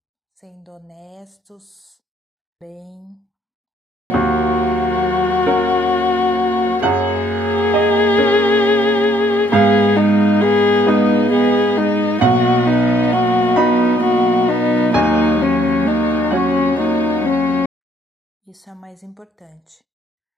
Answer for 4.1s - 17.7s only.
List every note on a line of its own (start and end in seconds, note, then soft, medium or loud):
4.10 6.80 D#2 soft
4.10 6.84 F#3 soft
4.10 6.80 A#3 soft
4.10 6.84 F#4 soft
4.10 6.80 F#4 medium
4.10 9.53 C#5 soft
5.47 6.80 C#4 soft
5.47 6.80 A#4 medium
6.83 9.48 F#2 medium
6.83 9.49 A#3 soft
6.83 9.49 A#3 medium
6.83 9.48 G#4 medium
6.83 12.23 G#4 soft
6.83 7.69 F#5 medium
7.74 9.48 D#5 medium
8.18 9.48 C#4 soft
8.18 9.48 A#4 soft
9.51 12.18 G#2 medium
9.51 12.21 B3 soft
9.51 9.98 B3 soft
9.51 9.98 G#4 soft
9.51 14.93 D#5 soft
9.51 12.18 F5 medium
9.96 10.43 G#3 soft
9.96 10.43 D#4 soft
10.41 10.88 B3 soft
10.41 10.89 G#4 medium
10.86 11.32 G#3 soft
10.86 12.18 B3 soft
10.86 11.31 D#4 soft
10.86 12.18 G#4 soft
11.31 11.79 B3 soft
11.31 11.79 G#4 soft
11.77 12.21 G#3 soft
11.77 12.21 D#4 soft
12.21 14.90 B1 medium
12.21 17.66 F#3 soft
12.21 12.68 A#3 soft
12.21 17.66 F#4 soft
12.21 12.68 F#4 soft
12.21 13.52 F#5 medium
12.67 13.14 B3 soft
12.67 13.14 D#4 soft
13.12 13.58 A#3 soft
13.12 13.58 F#4 soft
13.56 14.01 B3 soft
13.56 14.01 D#4 soft
13.56 14.90 D#4 soft
13.56 14.90 F#4 soft
13.56 13.99 B5 medium
14.01 14.50 A#3 soft
14.01 14.50 F#4 soft
14.48 14.93 B3 soft
14.48 14.94 D#4 soft
14.94 17.66 D#2 soft
14.94 15.40 A#3 soft
14.94 15.43 D#4 soft
14.94 17.66 C#5 soft
14.94 16.28 G#5 medium
15.39 15.87 F#3 soft
15.39 15.89 C#4 soft
15.85 16.33 A#3 soft
15.85 16.35 D#4 soft
16.31 16.77 F#3 soft
16.31 17.66 C#4 soft
16.31 16.79 C#4 soft
16.31 17.66 F#4 soft
16.31 17.66 F#5 soft
16.77 17.25 A#3 soft
16.77 17.27 D#4 soft
17.24 17.66 F#3 soft
17.24 17.66 C#4 soft